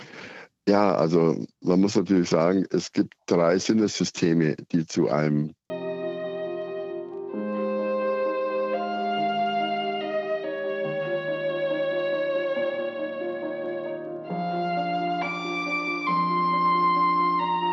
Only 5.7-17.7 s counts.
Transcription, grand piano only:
5.70 7.36 F2 soft
5.70 5.94 C3 soft
5.70 6.03 F4 soft
5.70 5.82 G4 soft
5.82 6.16 G4 soft
6.03 6.37 F4 soft
6.24 6.59 G4 soft
6.46 6.81 F4 soft
6.67 7.03 G4 soft
6.90 7.25 F4 soft
7.12 7.34 G4 soft
7.33 9.12 G#2 soft
7.56 7.92 G4 soft
7.79 8.16 D#4 soft
8.01 8.39 G4 soft
8.26 8.63 D#4 soft
8.50 8.86 G4 soft
8.73 9.08 D#4 soft
8.95 9.30 G4 soft
9.17 9.51 D#3 soft
9.39 9.73 G4 soft
9.60 9.94 D#4 soft
9.81 10.15 G4 soft
10.02 10.35 D#4 soft
10.23 10.56 G4 soft
10.44 10.77 D#4 soft
10.64 10.85 G4 soft
10.84 12.51 D#2 soft
11.06 11.40 F4 soft
11.28 11.61 D#4 soft
11.50 11.83 F4 soft
11.71 12.04 D#4 soft
11.92 12.26 F4 soft
12.13 12.47 D#4 soft
12.35 12.69 F4 soft
12.56 12.90 A#2 soft
12.78 13.12 F4 soft
12.99 13.34 D#4 soft
13.21 13.55 F4 soft
13.43 13.77 D#4 soft
13.64 13.98 F4 soft
13.86 14.21 D#4 soft
14.07 14.29 F4 soft
14.30 16.05 A#1 soft
14.53 14.91 F4 soft
14.77 15.14 D4 soft
15.00 15.36 F4 soft
15.23 15.58 D4 soft
15.44 15.79 F4 soft
15.66 16.00 D4 soft
15.87 16.21 F4 soft
16.08 16.43 F2 soft
16.30 16.65 F4 soft
16.52 16.88 D4 soft
16.74 17.10 F4 soft
16.96 17.31 D4 soft
17.19 17.53 F4 soft
17.40 17.72 D4 soft
17.62 17.72 F4 soft

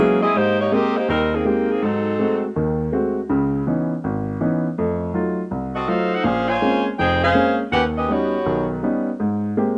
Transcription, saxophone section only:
0.00 0.21 E3 medium
0.00 0.21 A#3 medium
0.00 0.21 C#4 medium
0.00 0.21 G#4 medium
0.23 0.34 C4 medium
0.23 0.34 E4 medium
0.23 0.34 G#4 medium
0.23 0.34 D#5 loud
0.36 0.59 A#3 medium
0.36 0.60 D#4 medium
0.36 0.59 G4 medium
0.36 0.60 C5 medium
0.60 0.71 A#3 medium
0.60 0.71 D#4 medium
0.60 0.71 G4 medium
0.60 0.71 C#5 medium
0.73 0.96 C4 medium
0.73 0.96 G4 medium
0.73 0.96 A#4 medium
0.73 0.96 D#5 medium
0.97 1.09 A#3 medium
0.97 1.08 D#4 medium
0.97 1.09 G4 medium
0.97 1.09 C5 medium
1.09 1.31 G3 medium
1.09 1.31 C4 medium
1.09 1.31 D#4 medium
1.09 1.31 A#4 medium
1.34 1.45 D#3 medium
1.34 1.45 A#3 medium
1.34 1.45 C4 medium
1.34 1.46 G#4 medium
1.46 1.70 D#3 medium
1.46 1.70 A#3 medium
1.46 1.70 C4 medium
1.46 1.70 G4 medium
1.71 1.83 D#3 medium
1.71 1.83 A#3 medium
1.71 1.83 C4 medium
1.71 1.83 G#4 medium
1.84 2.44 F#3 medium
1.84 2.44 C4 medium
1.84 2.44 D#4 medium
1.84 2.44 A4 medium
5.75 5.87 C4 medium
5.75 5.87 F#4 medium
5.75 5.87 A4 medium
5.75 5.87 D#5 medium
5.89 6.12 D#4 medium
5.89 6.12 A4 medium
5.89 6.12 C5 medium
5.89 6.12 F5 medium
6.14 6.25 D#4 medium
6.14 6.25 A4 medium
6.14 6.23 C5 medium
6.14 6.25 F#5 medium
6.24 6.49 C#4 medium
6.24 6.49 G#4 medium
6.24 6.47 C5 medium
6.24 6.48 F5 medium
6.49 6.86 F4 medium
6.49 6.85 C5 medium
6.49 6.85 C#5 medium
6.49 6.86 G#5 loud
6.99 7.21 D#4 medium
6.99 7.21 G#4 medium
6.99 7.21 C5 medium
6.99 7.21 G5 medium
7.24 7.57 C#4 medium
7.24 7.57 G#4 medium
7.24 7.57 C5 medium
7.24 7.57 F5 medium
7.73 7.83 C#4 medium
7.73 7.84 G4 medium
7.73 7.84 B4 medium
7.73 7.83 F#5 loud
7.98 8.09 C#4 medium
7.98 8.09 G4 medium
7.98 8.09 B4 medium
7.98 8.09 D#5 medium
8.11 8.71 B3 medium
8.11 8.71 F#4 medium
8.11 8.71 G4 medium
8.11 8.71 C#5 medium

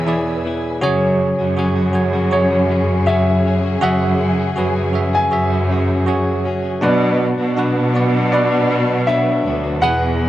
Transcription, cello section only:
0.00 0.41 E2 loud
0.82 1.35 F#2 loud
1.38 3.78 F#2 loud
3.82 4.53 F#2 loud
4.57 5.28 F#2 medium
5.32 6.41 F#2 loud
6.82 7.34 B2 loud
7.38 9.41 B2 loud
9.45 9.82 D2 medium
9.82 10.29 E2 loud

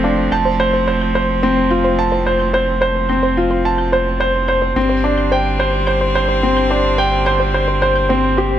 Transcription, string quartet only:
0.00 0.28 D3 medium
0.00 4.72 F3 medium
0.00 4.72 A3 medium
0.00 4.72 C4 medium
0.00 0.28 F4 medium
4.76 8.58 D3 medium
4.76 8.58 G3 medium
4.76 8.58 C4 medium

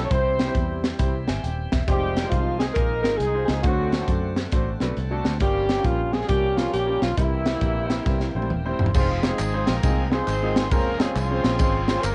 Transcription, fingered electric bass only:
0.11 0.48 C2 medium
0.55 0.93 E2 medium
0.99 1.29 C2 medium
1.28 1.41 G#1 medium
1.43 1.68 D#1 medium
1.73 1.86 E1 medium
1.88 2.25 F1 loud
2.32 2.69 C2 medium
2.76 3.05 A#1 medium
3.05 3.18 G#1 medium
3.20 3.44 C2 medium
3.49 3.62 C#2 loud
3.64 4.02 D2 loud
4.08 4.46 F#2 medium
4.53 4.77 A1 medium
4.81 4.94 B1 medium
4.97 5.21 C2 medium
5.26 5.39 D2 medium
5.41 5.78 G1 loud
5.84 6.22 A#1 medium
6.29 6.67 C2 medium
6.74 6.98 A#1 medium
7.02 7.15 B1 medium
7.18 7.55 C2 loud
7.61 7.99 A#1 medium
8.06 8.31 C2 medium
8.35 8.52 A#1 medium
8.51 8.75 D#1 medium
8.79 8.92 E1 medium
8.95 9.32 F1 loud
9.39 9.64 G#1 medium
9.68 9.81 A#1 medium
9.83 10.21 C2 medium
10.27 10.71 G#1 medium
10.71 11.09 F1 loud
11.16 11.40 C2 loud
11.44 11.57 A#1 loud
11.60 11.98 G#1 medium
12.04 12.15 G1 loud

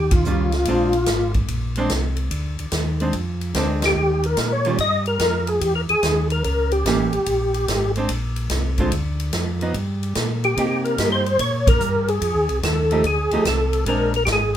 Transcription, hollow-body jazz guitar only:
0.26 0.51 D#3 soft
0.26 0.51 G3 medium
0.26 0.51 C#4 medium
0.26 0.51 F4 medium
0.68 0.92 G#3 medium
0.68 0.92 C4 medium
0.68 0.93 D4 medium
1.77 1.89 G#3 medium
1.77 1.90 C4 medium
1.77 1.90 D4 medium
3.01 3.13 G#3 medium
3.01 3.13 C4 medium
3.01 3.13 D4 medium
3.55 3.80 G#3 medium
3.55 3.80 C4 medium
3.55 3.81 D4 medium
4.65 4.77 D#3 medium
4.65 4.78 G3 medium
4.65 4.78 C#4 medium
4.65 4.78 F4 medium
6.86 7.10 E3 medium
6.86 7.11 A#3 medium
6.86 7.11 C#4 medium
6.86 7.11 G4 medium
7.97 8.08 G#3 medium
7.97 8.08 C4 medium
7.97 8.09 D4 medium
8.79 8.91 D3 medium
8.79 8.91 G#3 medium
8.79 8.91 C4 medium
8.79 8.91 F4 medium
9.62 9.73 F3 medium
9.62 9.73 B3 medium
9.62 9.74 D#4 medium
10.58 10.97 A#3 medium
10.58 10.97 D#4 medium
10.58 10.98 G4 medium
10.99 11.23 A#3 soft
10.99 11.23 D#4 soft
10.99 11.24 G4 medium
12.91 13.03 F3 medium
12.91 13.03 A3 medium
12.91 13.03 D#4 medium
12.91 13.03 G4 medium
13.33 13.44 F3 medium
13.33 13.44 A3 medium
13.33 13.45 D#4 medium
13.33 13.45 G4 medium
13.87 14.11 G#3 medium
13.87 14.12 C4 medium
13.87 14.12 D4 medium

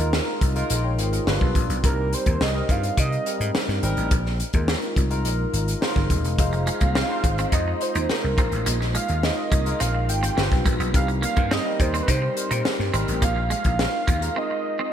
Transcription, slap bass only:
0.00 0.18 D#2 medium
0.42 0.61 C2 medium
0.70 0.98 A#1 medium
0.98 1.18 G#1 medium
1.27 1.37 G1 medium
1.41 1.51 B1 medium
1.55 1.65 A#1 medium
1.69 1.79 B1 medium
1.84 2.13 C2 medium
2.27 2.36 D#2 medium
2.40 2.60 C2 medium
2.69 2.89 G2 medium
2.97 3.17 C3 medium
3.40 3.50 G#2 medium
3.68 3.78 G2 medium
3.83 3.92 G#1 medium
3.97 4.07 A1 medium
4.11 4.41 A#1 loud
4.54 4.73 D#2 medium
4.97 5.25 C2 medium
5.25 5.44 A#1 medium
5.53 5.73 G#1 medium
5.96 6.06 G1 medium
6.10 6.25 D#1 medium
6.25 6.34 E1 medium
6.39 6.68 F1 medium
6.81 7.01 C2 medium
7.24 7.43 G#1 medium
7.52 7.72 F2 medium
7.95 8.05 D#2 medium
8.24 8.34 C2 medium
8.38 8.47 A#1 medium
8.52 8.62 A1 medium
8.66 8.96 A#1 medium
9.09 9.29 D#2 medium
9.52 9.71 C2 medium
9.81 10.09 A#1 medium
10.09 10.28 G#1 medium
10.37 10.47 G1 medium
10.52 10.61 B1 medium
10.66 10.75 A#1 medium
10.80 10.89 B1 medium
10.94 11.24 C2 medium
11.37 11.57 G2 medium
11.80 11.99 D#2 medium
12.08 12.28 C3 medium
12.51 12.61 A#2 medium
12.79 12.89 G2 medium
12.93 13.03 G#1 medium
13.08 13.22 A1 medium
13.22 13.52 A#1 medium
13.65 13.85 A#1 medium
14.08 14.27 D#2 medium

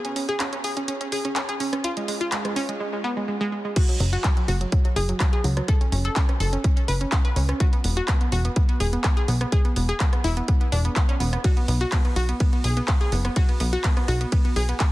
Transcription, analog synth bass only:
4.00 4.17 F#1 medium
4.48 4.65 F#1 medium
4.96 5.13 F#1 medium
5.44 5.61 C#2 medium
5.92 6.09 F#1 medium
6.40 6.57 F#1 medium
6.88 7.05 F#1 medium
7.36 7.53 C#2 medium
7.84 8.01 E1 loud
8.32 8.49 E1 loud
8.80 8.97 E1 medium
9.28 9.45 B1 medium
9.76 9.93 E1 medium
10.24 10.41 E1 medium
10.72 10.89 E1 loud
11.20 11.37 E1 medium
11.68 11.85 B1 loud
12.16 12.33 B1 loud
12.64 12.81 B1 medium
13.12 13.29 F#1 medium
13.60 13.77 B1 medium
14.08 14.25 B1 loud
14.56 14.73 B1 loud

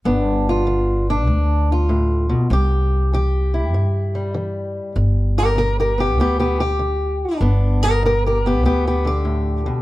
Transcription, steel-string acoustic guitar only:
0.05 0.63 G2 medium
0.05 2.49 B3 medium
0.05 1.09 D4 medium
0.49 1.09 F4 medium
0.67 1.24 D3 medium
1.10 1.70 D4 medium
1.27 1.85 D2 medium
1.72 2.53 F4 medium
1.89 2.29 A2 medium
2.29 2.51 B2 medium
2.51 3.08 C3 medium
2.51 3.13 G4 loud
3.13 3.70 E3 medium
3.13 4.97 G4 medium
3.54 4.95 E4 soft
3.74 4.31 G2 medium
4.15 5.98 G3 soft
4.34 4.92 E3 medium
4.96 5.53 G2 medium
5.38 5.47 G4 medium
5.38 5.58 A#4 medium
5.56 6.14 D3 medium
5.56 5.79 A#4 medium
5.80 5.92 G4 medium
5.80 6.00 A#4 medium
5.98 6.19 B3 soft
5.98 6.20 G4 loud
6.18 6.76 D2 medium
6.18 6.38 B3 medium
6.18 6.39 G4 medium
6.39 6.60 B3 medium
6.39 6.59 G4 medium
6.60 7.42 G4 loud
6.79 7.37 D3 medium
7.41 7.98 G2 medium
7.41 8.45 B3 medium
7.41 7.83 D4 medium
7.83 7.92 G4 medium
7.83 8.04 A#4 medium
8.03 8.60 D3 medium
8.03 8.11 G4 medium
8.03 8.25 A#4 medium
8.26 8.38 G4 medium
8.26 8.46 A#4 medium
8.46 8.64 B3 medium
8.46 8.65 G4 medium
8.63 9.21 D2 medium
8.63 8.85 B3 medium
8.63 8.85 G4 medium
8.87 9.07 B3 medium
8.87 9.06 G4 medium
9.05 9.81 D3 soft
9.05 9.81 G4 medium
9.25 9.65 A2 medium
9.66 9.81 B2 medium

